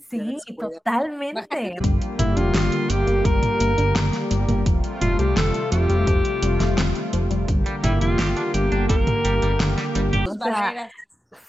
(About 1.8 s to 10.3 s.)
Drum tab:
HH |xxxxxxxxxxxxxxxx|xxxxxxxxxxxxxxxx|xxxxxxxxxxxxxxxx|
SD |----o-------oo--|----o------oo---|----o-------oo--|
T2 |--o------o-----o|--o-------------|--o------o-----o|
BD |o-------o-------|o-------o-------|o-------o-------|